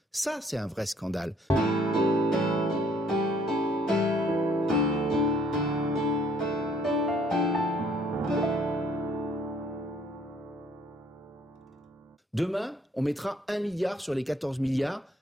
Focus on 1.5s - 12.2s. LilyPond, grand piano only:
<<
  \new Staff \with { instrumentName = "Grand piano" } { \time 4/4 \key d \minor \tempo 4 = 68 r1 | r2 r8 d''16 f''16 g''16 a''8. | r1 | }
  \new Staff \with { instrumentName = "Grand piano" } { \clef bass \time 4/4 \key d \minor a,8 e8 cis'4 g'4 e'8 e8 | d,8 a,8 d4 a4 f8 a,8 | <d, a, f d' a' e''>1 | }
>>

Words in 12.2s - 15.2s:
Demain, on mettra un milliard sur les 14 milliards